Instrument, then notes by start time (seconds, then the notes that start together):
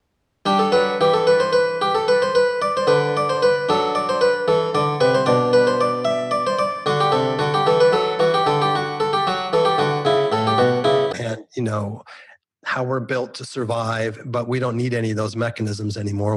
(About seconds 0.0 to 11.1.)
harpsichord
0.46 G3 D4 G4
0.59 A4
0.72 F#3 B4
1.01 E3 G4
1.14 A4
1.27 B4
1.40 C5
1.53 B4
1.82 G4
1.95 A4
2.08 B4
2.22 C5
2.35 B4
2.62 D5
2.77 C5
2.87 D3 B4
3.17 D5
3.29 C5
3.42 B4
3.69 F#3 D4 A4
3.95 D5
4.09 C5
4.21 B4
4.48 E3 A4
4.74 D3 D5
5.00 C3 B4
5.15 C5
5.26 B2 D4 D5
5.53 B4
5.67 C5
5.81 D5
6.05 E5
6.31 D5
6.47 C5
6.59 D5
6.86 D3 D4 F#4
7.00 G4
7.12 C3 A4
7.39 D3 F#4
7.54 G4
7.66 E3 A4
7.80 B4
7.92 F#3 A4
8.19 E3 F#4
8.34 G4
8.46 D3 A4
8.62 G4
8.75 F#4
9.00 A4
9.13 G4
9.27 F#3 F#4
9.53 E3 A4
9.65 G4
9.78 D3 F#4
10.05 C#3 E4
10.32 A2 A4
10.47 G4
10.58 B2 F#4
10.84 C#3 E4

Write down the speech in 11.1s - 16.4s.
and, you know, how we're built to survive, but we don't need any of those mechanisms anymore.